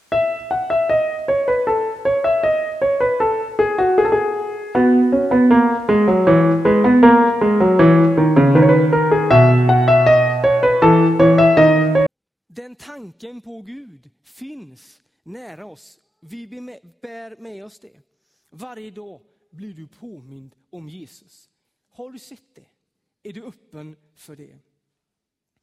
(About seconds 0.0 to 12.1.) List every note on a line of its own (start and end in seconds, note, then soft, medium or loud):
0.12 0.36 E5 medium
0.51 0.70 F#5 soft
0.70 0.89 E5 medium
0.89 1.14 D#5 medium
1.28 1.47 C#5 medium
1.48 1.66 B4 medium
1.67 1.91 A4 medium
2.05 2.24 C#5 medium
2.24 2.43 E5 medium
2.43 2.67 D#5 medium
2.82 3.00 C#5 medium
3.00 3.20 B4 medium
3.20 3.44 A4 medium
3.59 3.78 G#4 medium
3.78 3.97 F#4 medium
3.98 4.05 G#4 medium
4.05 4.12 A4 medium
4.12 4.73 G#4 medium
4.75 4.98 B3 medium
4.75 6.23 F#4 medium
5.12 5.31 C#4 medium
5.31 5.50 B3 medium
5.51 5.74 A#3 medium
5.89 6.07 G#3 medium
6.08 6.26 F#3 medium
6.27 6.50 E3 medium
6.27 6.50 C#5 medium
6.65 6.83 G#3 medium
6.65 6.88 B4 medium
6.84 7.03 B3 medium
7.03 7.26 A#3 medium
7.03 7.77 A#4 medium
7.41 7.60 G#3 medium
7.60 7.79 F#3 medium
7.79 8.03 E3 medium
7.79 8.53 C#5 medium
8.17 8.36 D#3 medium
8.36 8.55 C#3 medium
8.55 9.28 D#3 medium
8.55 8.59 B4 medium
8.62 8.69 C#5 medium
8.69 8.84 B4 medium
8.93 9.11 A#4 medium
9.11 9.30 G#4 medium
9.31 10.78 B2 medium
9.31 9.54 E5 medium
9.69 9.87 F#5 medium
9.88 10.06 E5 medium
10.06 10.30 D#5 medium
10.44 10.62 C#5 medium
10.63 10.81 B4 medium
10.82 11.05 E3 medium
10.82 11.05 A4 medium
11.19 11.43 E3 medium
11.19 11.38 C#5 medium
11.38 11.57 E5 medium
11.57 12.07 D#3 medium
11.57 11.80 D#5 medium
11.95 12.07 C#5 medium